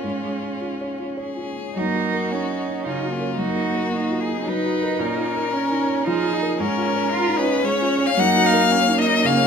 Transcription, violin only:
Already playing: F4
1.20 G#4
1.77 F#4
2.87 F4
3.39 F#4
4.21 G#4
4.48 B4
5.01 A#4
6.07 G#4
6.60 A#4
7.39 B4
7.65 C#5
8.06 F5
8.20 F#5
8.46 F5
8.98 D#5
9.26 F5

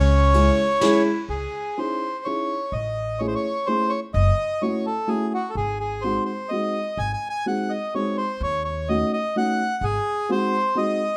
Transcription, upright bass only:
Already playing: C#2
1.29 C#2
2.72 A1
4.14 F#1
5.55 G#1
6.97 G#1
8.41 D#2
9.81 G#1

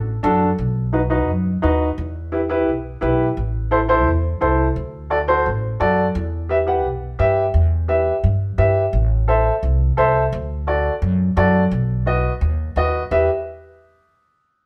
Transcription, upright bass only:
Already playing: A1
0.24 F#2
0.59 B1
1.28 F#2
1.63 D#2
1.98 E2
2.67 B1
3.02 B1
3.37 A1
4.07 E2
4.42 C2
4.76 D2
5.46 A1
5.81 F#2
6.15 E2
6.84 B1
7.19 G2
7.54 E2
8.24 G2
8.58 G2
8.93 A1
9.63 C2
9.98 C2
10.32 D2
11.02 F#2
11.37 F#2
11.71 B1
12.41 D#2
12.76 D#2
13.11 E2

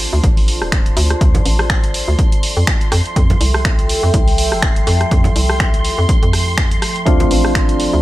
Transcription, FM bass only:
0.13 D2
0.24 A1
0.62 D1
0.97 D2
1.21 D2
1.46 A1
2.08 D2
2.57 F2
2.92 F2
3.16 F2
3.41 C2
4.03 F2
4.14 C2
4.52 F1
4.87 F2
5.11 F2
5.36 C2
5.98 F2
6.23 F2
7.06 D2
7.31 A1
7.93 D2

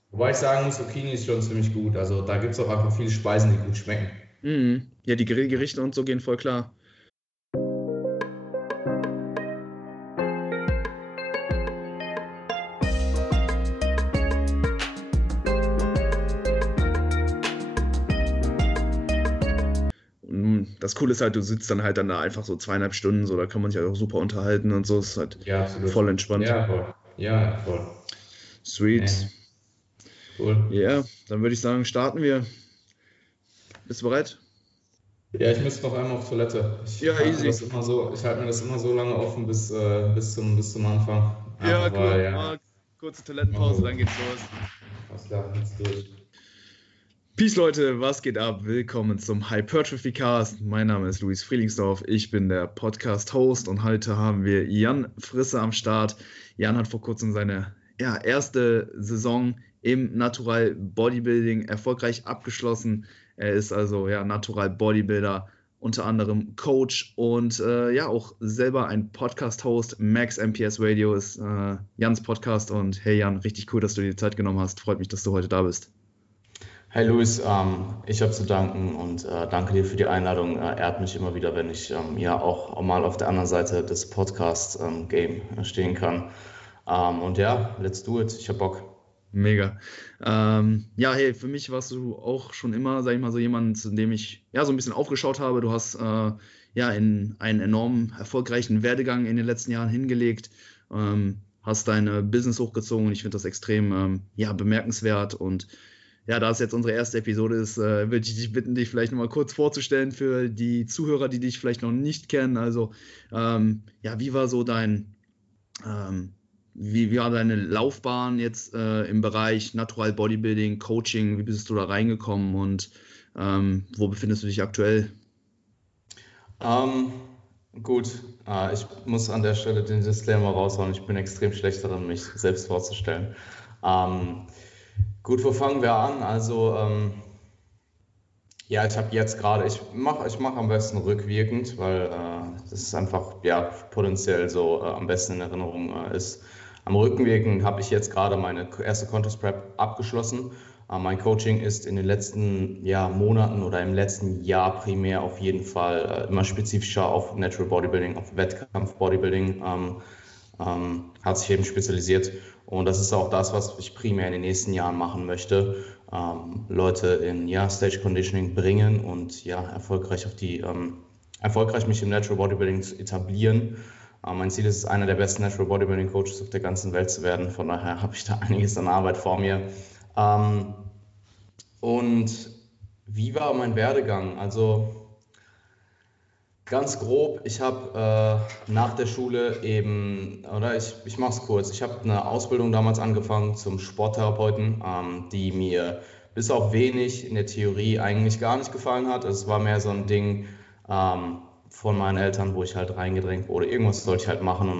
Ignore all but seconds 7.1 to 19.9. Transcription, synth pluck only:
7.55 C5
7.88 A#4
8.04 C5
8.54 C5
8.70 C#5
8.87 C5
9.36 D#5
10.19 C5
10.52 A#4
10.68 C5
11.18 C5
11.34 C#5
11.51 C5
12.00 D#5
12.50 F5
12.83 D#5
13.32 F5
13.82 D#5
14.15 C#5
14.64 A#4
15.46 C5
15.96 C#5
16.45 C5
16.78 A#4
17.11 A#4
18.10 D#5
18.59 F5
19.09 D#5
19.42 C#5

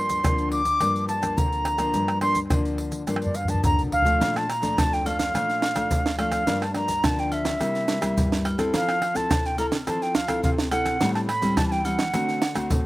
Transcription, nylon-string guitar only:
Already playing: G2 F3 A#3 D4
0.23 D3 F3 A#3 D4
0.80 G2 F3 A#3 D4
1.22 F3 A#3 D4
1.37 D3
1.78 F3 A#3 D4
1.93 G2
2.21 F3 A#3 D4
2.50 D3 F3 A#3 D4
3.07 G2 F3 A#3 D4
3.48 F3 A#3 D4
3.63 D3
4.05 F3 A3 D4
4.20 A#2
4.62 F3 A3 D4
4.77 F2
5.05 F3 A3 D4
5.34 A#2 F3 A3 D4
5.75 F3 A3 D4
5.91 F2
6.18 F3 A3 D4
6.47 G2 F3 A#3 D4
6.75 F3 A#3 D4
7.03 D3 F3 A#3 D4
7.60 C3 G3 A#3 E4
7.88 G3 A#3 E4
8.01 G3 A#3 E4
8.17 G2
8.58 C4 E4 A4
8.73 F3
9.14 C4 E4 A4
9.58 C4 E4 A4
9.87 F3 C4 E4 A4
10.28 C4 E4 A4
10.43 C3
10.71 C4 E4 A4
11.00 A2 G3 C4 E4
11.42 G3 C4 E4
11.57 E3
11.85 G3 C4 E4
12.13 D3 A3 C4 F#4
12.55 A3 C4 F#4
12.71 A2

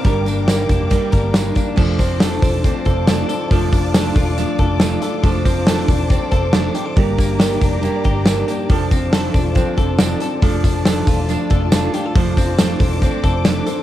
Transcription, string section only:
Already playing: A#4 D6
0.04 D5 G5
1.79 F4 C5 A5 D6
3.51 D5
5.25 C5 A5
6.98 G4 D5 A#5
8.69 F4 C5 A5
10.42 F4 D5
12.17 C5 D6

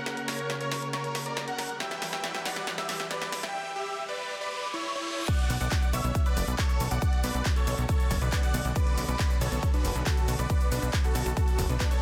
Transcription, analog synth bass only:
5.50 B1
5.61 B1
5.93 B1
6.04 B1
6.37 F#1
6.48 B1
6.80 B1
6.91 B1
7.24 B1
7.35 B1
7.67 B1
7.78 B1
8.11 F#1
8.21 B1
8.54 B1
8.65 B1
8.98 B1
9.08 B1
9.41 B1
9.52 B1
9.85 F#1
9.95 B1
10.28 B1
10.39 B1
10.72 B1
10.82 B1
11.15 B1
11.26 B1
11.59 F#1
11.69 B1

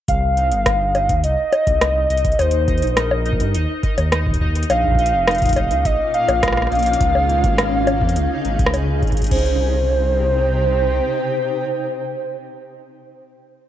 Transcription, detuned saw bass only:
0.08 C2
0.52 G1
1.09 D#2
1.24 C2
1.67 C2
2.10 C2
2.39 D#2
2.82 A#1
3.40 G2
3.55 D#2
3.98 D#2
4.41 D#2
4.70 A#1
5.13 F1
5.71 C#2
5.85 A#1
6.29 A#1
6.72 A#1
7.01 C#2
7.44 G#1
8.02 F2
8.16 C#2
8.45 G#1
8.59 C#2
9.03 G#1
9.31 C2

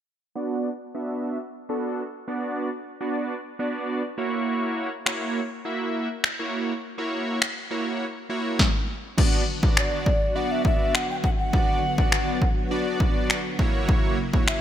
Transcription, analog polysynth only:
0.35 B3 D4 F#4 D5
0.95 B3 D4 F#4 E5
1.69 B3 D4 F#4 A4
2.28 B3 D4 F#4 D5
3.01 B3 D4 F#4 D5
3.59 B3 D4 F#4 D5
4.18 A#3 E4 F#4 C#5
5.06 A#3 E4 F#4 C#5
5.65 A#3 E4 F#4 E5
6.39 A#3 E4 F#4 C#5
6.98 A#3 E4 F#4 C#5
7.71 A#3 E4 F#4 C#5
8.29 A#3 E4 F#4 C#5
9.17 B3 D4 F#4 D5
9.63 B3 D4 F#4 D5
10.35 B3 D4 F#4 D5
11.53 B3 D4 F#4 D5
11.98 B3 D4 F#4 D5
12.71 B3 D4 F#4 D5
13.59 A#3 E4 F#4 C#5
14.33 A#3 E4 F#4 C#5

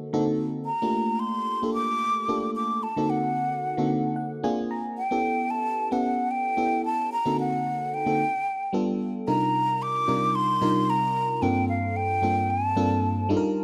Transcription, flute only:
0.66 A#5
1.19 C6
1.74 D6
2.56 D6
2.83 A5
3.10 F#5
4.98 G5
5.50 A5
5.92 F#5
6.31 G5
6.85 A5
7.12 A#5
7.40 F#5
7.94 G5
9.28 A#5
9.82 D6
10.35 C6
10.90 A#5
11.42 G5
11.69 F5
11.96 G5
12.50 A5

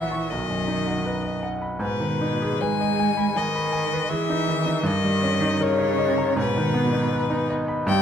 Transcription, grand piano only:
Already playing: A#1 A#2 E4 F#4 C#5 E5 F#5
0.12 C#6
0.32 B1
0.50 F#2
0.68 D#4
0.87 F#4
1.06 B4
1.23 D#5
1.43 F#5
1.62 B5
1.79 G#2
2.00 D#3
2.21 D#4
2.42 G#4
2.62 B4
2.81 D#5
2.99 G#5
3.17 B5
3.36 G#5
3.55 B5
3.72 G#5
3.93 B4
4.11 G#4
4.30 D#4
4.48 D#3
4.66 D#4
4.83 G2
5.05 G3
5.23 C#4
5.41 D#4
5.61 A#4
5.78 C#5
5.99 D#5
6.18 A#5
6.36 G#2
6.57 D#3
6.74 B3
6.92 D#4
7.13 B4
7.30 D#4
7.50 D#5
7.68 B5
7.87 G2

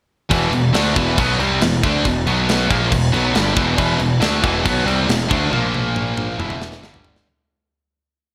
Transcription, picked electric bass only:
0.30 E1
0.51 E1
0.73 D2
0.96 E1
1.18 B1
1.39 C2
1.61 E1
1.83 D2
2.05 E1
2.26 B1
2.70 A#1
2.92 E1
3.13 B1
3.35 G1
3.57 E1
3.78 E1
3.99 E1
4.21 D2
4.44 E1
4.66 B1
4.85 C2
5.07 E1
5.31 D2
5.51 A#1
6.38 E1
6.81 G1

